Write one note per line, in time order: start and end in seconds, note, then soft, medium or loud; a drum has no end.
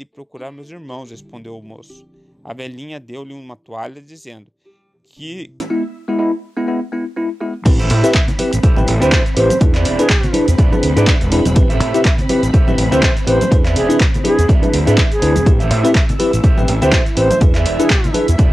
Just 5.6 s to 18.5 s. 5.60 5.71 E4 medium
5.60 5.71 E5 medium
5.60 muted clean electric guitar stroke soft
5.60 shaker soft
5.70 5.81 G#3 medium
5.70 5.82 B3 medium
5.70 5.82 E4 medium
6.08 6.17 G#3 medium
6.08 6.17 B3 medium
6.08 6.17 E4 loud
6.18 6.30 G#3 medium
6.18 6.30 B3 medium
6.18 6.30 E4 medium
6.56 6.66 G#3 medium
6.56 6.66 B3 medium
6.56 6.66 E4 loud
6.67 6.79 G#3 medium
6.67 6.79 B3 medium
6.67 6.79 E4 medium
6.92 7.03 G#3 medium
6.92 7.04 B3 medium
6.92 7.04 E4 medium
7.16 7.28 G#3 medium
7.16 7.28 B3 medium
7.16 7.28 E4 medium
7.41 7.52 G#3 medium
7.41 7.52 B3 medium
7.41 7.52 E4 loud
7.65 7.91 A1 loud
7.65 7.77 C4 medium
7.65 15.47 C4 medium
7.65 7.77 E4 medium
7.65 7.77 G4 medium
7.65 7.77 B4 medium
7.65 15.47 B5 medium
7.65 muted clean electric guitar stroke loud
7.65 kick loud
7.65 closed hi-hat medium
7.65 crash loud
7.65 high conga medium
7.65 maracas medium
7.65 shaker medium
7.79 8.09 E4 medium
7.79 8.09 G4 medium
7.79 8.09 A4 medium
7.79 8.09 C5 medium
7.79 closed hi-hat soft
7.79 maracas soft
7.79 shaker soft
7.90 8.01 A2 medium
7.90 open hi-hat loud
7.90 maracas medium
8.03 8.12 C4 medium
8.03 8.12 E4 medium
8.03 8.13 G4 medium
8.03 8.13 B4 loud
8.03 8.11 E5 medium
8.03 closed hi-hat medium
8.03 maracas soft
8.03 shaker medium
8.14 8.23 E5 medium
8.14 kick loud
8.14 clap loud
8.14 closed hi-hat medium
8.14 maracas medium
8.14 shaker medium
8.28 closed hi-hat soft
8.28 low conga medium
8.28 maracas soft
8.28 shaker soft
8.39 8.50 C4 loud
8.39 8.50 E4 medium
8.39 8.50 G4 medium
8.39 8.50 B4 loud
8.39 muted clean electric guitar stroke soft
8.39 open hi-hat medium
8.39 high conga medium
8.39 maracas medium
8.53 8.62 A1 medium
8.53 closed hi-hat medium
8.53 maracas soft
8.53 shaker medium
8.63 8.77 E4 medium
8.63 8.77 G4 medium
8.63 8.77 A4 medium
8.63 8.77 C5 medium
8.63 muted fingered electric bass stroke soft
8.63 kick loud
8.63 closed hi-hat medium
8.63 maracas medium
8.63 shaker medium
8.76 8.86 A1 medium
8.76 8.91 C4 loud
8.76 8.92 E4 medium
8.76 8.92 G4 medium
8.76 8.92 B4 loud
8.76 high conga loud
8.76 shaker soft
8.87 8.99 A1 medium
8.87 muted clean electric guitar stroke soft
8.87 open hi-hat loud
8.87 maracas loud
9.01 9.10 D2 medium
9.01 9.16 C4 medium
9.01 9.16 E4 medium
9.01 9.19 E4 loud
9.01 9.16 G4 medium
9.01 9.19 G4 medium
9.01 9.19 A4 medium
9.01 9.16 B4 medium
9.01 9.19 B4 medium
9.01 9.22 C5 loud
9.01 closed hi-hat medium
9.01 maracas soft
9.01 shaker medium
9.12 kick loud
9.12 clap loud
9.12 closed hi-hat medium
9.12 shaker medium
9.26 closed hi-hat soft
9.26 shaker soft
9.36 9.48 A1 medium
9.36 9.47 C4 loud
9.36 9.48 E4 medium
9.36 9.48 G4 medium
9.36 9.48 B4 loud
9.36 9.58 C5 loud
9.36 muted clean electric guitar stroke soft
9.36 open hi-hat loud
9.36 maracas medium
9.50 closed hi-hat medium
9.50 high conga medium
9.50 maracas soft
9.50 shaker medium
9.60 9.85 E2 loud
9.60 9.72 D4 medium
9.60 9.72 E4 medium
9.60 9.72 G#4 medium
9.60 9.72 B4 medium
9.60 muted clean electric guitar stroke loud
9.60 kick loud
9.60 closed hi-hat medium
9.60 high conga loud
9.60 maracas medium
9.60 shaker medium
9.74 10.04 E4 medium
9.74 10.04 G#4 medium
9.74 10.04 B4 medium
9.74 10.04 D5 medium
9.74 clap soft
9.74 closed hi-hat soft
9.74 maracas soft
9.74 shaker soft
9.85 9.96 E1 medium
9.85 open hi-hat loud
9.85 maracas loud
9.99 10.08 D4 medium
9.99 10.08 E4 medium
9.99 10.34 G#4 loud
9.99 10.08 G#4 medium
9.99 10.08 B4 loud
9.99 closed hi-hat medium
9.99 maracas soft
9.99 shaker medium
10.10 kick loud
10.10 clap loud
10.10 closed hi-hat medium
10.10 shaker medium
10.23 closed hi-hat soft
10.23 low conga medium
10.23 maracas soft
10.23 shaker soft
10.33 10.45 D4 medium
10.33 10.45 E4 medium
10.33 10.45 G#4 medium
10.33 10.45 B4 loud
10.33 muted clean electric guitar stroke soft
10.33 open hi-hat loud
10.33 high conga medium
10.33 maracas medium
10.48 10.56 E2 loud
10.48 closed hi-hat medium
10.48 maracas soft
10.48 shaker medium
10.58 10.69 E1 medium
10.58 10.72 E4 medium
10.58 10.72 G#4 medium
10.58 10.72 B4 medium
10.58 10.72 D5 medium
10.58 kick loud
10.58 closed hi-hat medium
10.58 maracas medium
10.58 shaker medium
10.71 10.86 D4 loud
10.71 10.87 E4 medium
10.71 10.87 G#4 medium
10.71 10.87 B4 loud
10.71 high conga loud
10.71 shaker soft
10.83 10.94 D2 medium
10.83 muted clean electric guitar stroke soft
10.83 open hi-hat loud
10.83 maracas loud
10.96 11.05 G#2 loud
10.96 11.11 D4 medium
10.96 11.14 E4 medium
10.96 11.11 E4 medium
10.96 11.11 G#4 medium
10.96 11.14 G#4 medium
10.96 11.11 B4 medium
10.96 11.14 B4 medium
10.96 11.14 D5 medium
10.96 closed hi-hat medium
10.96 maracas soft
10.96 shaker medium
11.07 kick loud
11.07 clap loud
11.07 closed hi-hat medium
11.07 shaker medium
11.21 11.40 E1 loud
11.21 closed hi-hat soft
11.21 shaker soft
11.32 11.43 D4 loud
11.32 11.43 E4 medium
11.32 11.43 G#4 medium
11.32 11.43 B4 loud
11.32 muted clean electric guitar stroke soft
11.32 open hi-hat loud
11.32 maracas medium
11.45 11.54 E1 medium
11.45 closed hi-hat medium
11.45 high conga medium
11.45 maracas soft
11.45 shaker medium
11.56 11.80 A1 loud
11.56 11.67 C4 medium
11.56 11.67 E4 medium
11.56 11.67 G4 medium
11.56 11.67 B4 medium
11.56 muted clean electric guitar stroke loud
11.56 kick loud
11.56 closed hi-hat medium
11.56 high conga loud
11.56 shaker medium
11.56 maracas medium
11.70 12.00 G4 medium
11.70 12.00 A4 medium
11.70 12.00 C5 medium
11.70 12.00 E5 medium
11.70 closed hi-hat soft
11.70 maracas soft
11.70 shaker soft
11.80 11.91 A2 medium
11.80 open hi-hat loud
11.80 maracas medium
11.94 12.03 C4 loud
11.94 12.03 E4 medium
11.94 12.03 G4 medium
11.94 12.03 B4 loud
11.94 12.01 E5 medium
11.94 closed hi-hat medium
11.94 maracas soft
11.94 shaker medium
12.05 12.14 E5 medium
12.05 kick loud
12.05 clap loud
12.05 closed hi-hat medium
12.05 shaker medium
12.18 closed hi-hat soft
12.18 low conga loud
12.18 maracas soft
12.18 shaker soft
12.29 12.40 C4 loud
12.29 12.40 E4 medium
12.29 12.41 G4 medium
12.29 12.41 B4 loud
12.29 muted clean electric guitar stroke soft
12.29 open hi-hat medium
12.29 high conga medium
12.29 maracas medium
12.43 12.51 A1 medium
12.43 closed hi-hat medium
12.43 shaker medium
12.43 maracas soft
12.53 12.68 G4 medium
12.53 12.68 A4 medium
12.53 12.67 C5 medium
12.53 12.68 E5 medium
12.53 muted fingered electric bass stroke soft
12.53 kick loud
12.53 closed hi-hat medium
12.53 shaker medium
12.53 maracas soft
12.67 12.76 A1 loud
12.67 12.82 C4 loud
12.67 12.82 E4 medium
12.67 12.82 G4 medium
12.67 12.82 B4 loud
12.67 high conga loud
12.67 shaker soft
12.78 12.89 A1 medium
12.78 muted clean electric guitar stroke soft
12.78 open hi-hat loud
12.78 maracas loud
12.91 13.00 D2 medium
12.91 13.06 C4 medium
12.91 13.06 E4 medium
12.91 13.06 G4 medium
12.91 13.09 G4 medium
12.91 13.09 A4 medium
12.91 13.07 B4 medium
12.91 13.09 C5 medium
12.91 13.12 C5 loud
12.91 13.09 E5 medium
12.91 closed hi-hat medium
12.91 maracas soft
12.91 shaker medium
13.03 kick loud
13.03 clap loud
13.03 closed hi-hat medium
13.03 shaker medium
13.17 closed hi-hat soft
13.17 shaker soft
13.26 13.38 A1 medium
13.26 13.38 C4 loud
13.26 13.38 E4 medium
13.26 13.38 G4 medium
13.26 13.38 B4 loud
13.26 13.57 C5 loud
13.26 muted clean electric guitar stroke soft
13.26 open hi-hat loud
13.26 maracas medium
13.41 closed hi-hat soft
13.41 high conga medium
13.41 maracas soft
13.41 shaker medium
13.51 13.76 E2 loud
13.51 13.62 D4 medium
13.51 13.62 E4 medium
13.51 13.62 G#4 medium
13.51 13.62 B4 medium
13.51 muted clean electric guitar stroke loud
13.51 kick loud
13.51 closed hi-hat medium
13.51 high conga medium
13.51 maracas soft
13.51 shaker medium
13.65 13.95 G#4 medium
13.65 13.95 B4 medium
13.65 13.95 D5 medium
13.65 13.95 E5 loud
13.65 clap soft
13.65 closed hi-hat soft
13.65 maracas soft
13.65 shaker soft
13.76 13.87 E1 medium
13.76 13.97 G#4 medium
13.76 open hi-hat loud
13.76 maracas loud
13.89 13.98 D4 medium
13.89 13.98 E4 medium
13.89 13.98 G#4 medium
13.89 13.98 B4 loud
13.89 closed hi-hat soft
13.89 shaker medium
13.89 maracas soft
14.00 kick loud
14.00 clap loud
14.00 closed hi-hat medium
14.00 shaker medium
14.00 maracas soft
14.14 closed hi-hat soft
14.14 low conga medium
14.14 shaker soft
14.14 maracas soft
14.24 14.35 D4 medium
14.24 14.35 E4 medium
14.24 14.35 G#4 medium
14.24 14.46 G#4 medium
14.24 14.36 B4 loud
14.24 muted clean electric guitar stroke soft
14.24 open hi-hat medium
14.24 high conga medium
14.24 maracas medium
14.38 14.47 E2 medium
14.38 closed hi-hat medium
14.38 shaker medium
14.38 maracas soft
14.48 14.60 E1 medium
14.48 14.63 G#4 medium
14.48 14.63 B4 medium
14.48 14.63 D5 medium
14.48 14.63 E5 medium
14.48 kick loud
14.48 closed hi-hat medium
14.48 maracas soft
14.48 shaker medium
14.62 14.77 D4 loud
14.62 14.77 E4 medium
14.62 14.77 G#4 medium
14.62 14.77 B4 loud
14.62 closed hi-hat soft
14.62 high conga loud
14.62 shaker soft
14.73 14.84 D2 medium
14.73 muted clean electric guitar stroke soft
14.73 open hi-hat loud
14.73 maracas medium
14.86 14.96 G#2 loud
14.86 15.01 D4 medium
14.86 15.01 E4 medium
14.86 15.02 G#4 medium
14.86 15.04 G#4 medium
14.86 15.02 B4 medium
14.86 15.04 B4 medium
14.86 15.04 D5 medium
14.86 15.04 E5 medium
14.86 closed hi-hat soft
14.86 maracas soft
14.86 shaker medium
14.98 kick loud
14.98 clap loud
14.98 closed hi-hat medium
14.98 shaker medium
15.11 15.52 G#4 loud
15.11 closed hi-hat soft
15.11 shaker soft
15.22 15.37 D2 medium
15.22 15.33 D4 loud
15.22 15.33 E4 medium
15.22 15.33 G#4 medium
15.22 15.33 B4 loud
15.22 muted clean electric guitar stroke soft
15.22 open hi-hat loud
15.22 maracas medium
15.36 15.44 E1 medium
15.36 closed hi-hat soft
15.36 high conga medium
15.36 maracas soft
15.36 shaker medium
15.46 15.71 A1 loud
15.46 15.57 C4 medium
15.46 15.57 E4 medium
15.46 18.53 E4 medium
15.46 15.57 G4 medium
15.46 15.58 B4 medium
15.46 18.53 E5 medium
15.46 muted clean electric guitar stroke loud
15.46 kick loud
15.46 closed hi-hat medium
15.46 high conga loud
15.46 maracas medium
15.46 shaker medium
15.60 15.90 G4 medium
15.60 15.90 A4 medium
15.60 15.90 C5 medium
15.60 15.90 E5 medium
15.60 closed hi-hat soft
15.60 maracas soft
15.60 shaker soft
15.71 15.82 A2 medium
15.71 open hi-hat loud
15.71 maracas medium
15.84 15.93 C4 loud
15.84 15.93 E4 medium
15.84 15.93 G4 medium
15.84 15.93 B4 loud
15.84 15.91 E5 medium
15.84 closed hi-hat medium
15.84 maracas soft
15.84 shaker medium
15.95 16.04 E5 medium
15.95 kick loud
15.95 clap loud
15.95 closed hi-hat medium
15.95 shaker medium
16.09 closed hi-hat soft
16.09 low conga medium
16.09 maracas soft
16.09 shaker soft
16.19 16.30 C4 loud
16.19 16.30 E4 medium
16.19 16.31 G4 medium
16.19 16.31 B4 loud
16.19 muted clean electric guitar stroke soft
16.19 open hi-hat medium
16.19 high conga medium
16.19 maracas loud
16.34 16.42 A1 loud
16.34 closed hi-hat soft
16.34 maracas soft
16.34 shaker medium
16.44 16.58 G4 medium
16.44 16.58 A4 medium
16.44 16.58 C5 medium
16.44 16.58 E5 medium
16.44 muted fingered electric bass stroke soft
16.44 kick loud
16.44 closed hi-hat medium
16.44 maracas soft
16.44 shaker medium
16.57 16.66 A1 medium
16.57 16.72 C4 loud
16.57 16.72 E4 medium
16.57 16.72 G4 medium
16.57 16.72 B4 loud
16.57 high conga medium
16.57 shaker soft
16.68 16.79 A1 medium
16.68 muted clean electric guitar stroke soft
16.68 open hi-hat loud
16.68 maracas medium
16.82 16.91 D2 medium
16.82 16.96 C4 medium
16.82 16.97 E4 medium
16.82 16.97 G4 medium
16.82 17.00 G4 medium
16.82 17.00 A4 medium
16.82 16.97 B4 loud
16.82 17.02 C5 loud
16.82 17.00 C5 medium
16.82 17.00 E5 medium
16.82 closed hi-hat soft
16.82 maracas soft
16.82 shaker medium
16.93 kick loud
16.93 clap loud
16.93 closed hi-hat medium
16.93 shaker medium
17.07 closed hi-hat soft
17.07 shaker soft
17.17 17.28 A1 medium
17.17 17.28 C4 loud
17.17 17.28 E4 medium
17.17 17.28 G4 medium
17.17 17.28 B4 loud
17.17 17.38 C5 medium
17.17 muted clean electric guitar stroke soft
17.17 open hi-hat loud
17.17 maracas medium
17.31 closed hi-hat soft
17.31 high conga medium
17.31 maracas soft
17.31 shaker medium
17.41 17.66 E2 loud
17.41 17.52 D4 medium
17.41 17.52 E4 medium
17.41 17.52 G#4 medium
17.41 17.53 B4 medium
17.41 muted clean electric guitar stroke loud
17.41 kick loud
17.41 closed hi-hat medium
17.41 high conga loud
17.41 maracas medium
17.41 shaker medium
17.54 17.85 G#4 medium
17.54 17.85 B4 medium
17.54 17.85 D5 medium
17.54 17.85 E5 medium
17.54 clap soft
17.54 closed hi-hat soft
17.54 maracas soft
17.54 shaker soft
17.65 17.77 E1 medium
17.65 open hi-hat loud
17.65 maracas medium
17.79 17.88 D4 medium
17.79 17.88 E4 medium
17.79 18.15 G#4 medium
17.79 17.88 G#4 medium
17.79 17.88 B4 loud
17.79 closed hi-hat medium
17.79 maracas soft
17.79 shaker medium
17.90 kick loud
17.90 clap loud
17.90 closed hi-hat medium
17.90 maracas soft
17.90 shaker medium
18.04 closed hi-hat soft
18.04 low conga medium
18.04 maracas soft
18.04 shaker soft
18.14 18.25 D4 loud
18.14 18.25 E4 medium
18.14 18.26 G#4 medium
18.14 18.26 B4 loud
18.14 muted clean electric guitar stroke soft
18.14 open hi-hat medium
18.14 high conga medium
18.14 maracas loud
18.28 18.37 E2 medium
18.28 closed hi-hat medium
18.28 shaker medium
18.28 maracas soft
18.38 18.50 E1 medium
18.38 18.53 G#4 medium
18.38 18.53 B4 medium
18.38 18.53 D5 medium
18.38 18.53 E5 medium
18.38 kick loud
18.38 closed hi-hat medium
18.38 maracas medium
18.38 shaker medium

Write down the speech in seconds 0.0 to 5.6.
procurar meus irmãos, respondeu o moço. A velhinha deu-lhe uma toalha, dizendo que